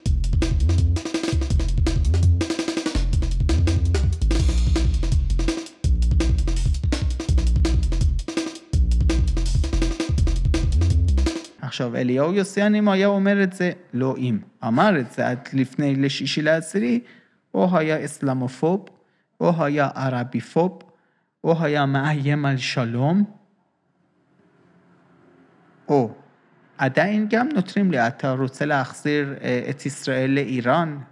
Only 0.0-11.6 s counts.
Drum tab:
CC |--------------------------------|--------------------------------|--------------------------------|x-------------------------------|
HH |x---x---x---x---x---x---x-xxx---|x---x---x---x---x---x-x-x-x-x-x-|x---x---x---x---x---x-x---x-x-xx|x---x---x---x---x---x---x---x---|
SD |--------o-----o-----o-o-o-oo--o-|--o-----o-----o-----o-o-o-o-o-o-|o-----o-----o---o-----o-------oo|--o-----o-----o-------o-o-o-----|
BD |o-----o---o-----o-----------o---|o-----o---o-----o---------------|----o-----o---o---o-----o-------|o-----o---o-----o---------------|

CC |--------------------------------|--------------------------------|--------------------------------|--------------------------------|
HH |x---x---x---x---o---x---x---x---|x---x---x---x---x---x---x---x---|x---x---x---x---o---x---x---x---|x---x---x---x---x---x---x---x---|
SD |--------o-----o---------o-----o-|--o-----o-----o-------o-o-o-----|--------o-----o-----o-o-o-o-o---|--o-----o-----o-------o-o-o-----|
BD |o-----o---o-------o---o---o-----|o-----o---o-----o---------------|o-----o---o-------o-----------o-|o-----o---o-----o---------------|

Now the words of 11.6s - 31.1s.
עכשיו, אליהו יוסיאן, אם היה אומר את זה, לא אם, אמר את זה עד לפני לשישי לעשירי, או היה אסלאמופוב, או היה ערביפוב, או היה מאיים על שלום, או עדיין גם נותרים לי, אתה רוצה להחזיר אה, את ישראל לאיראן,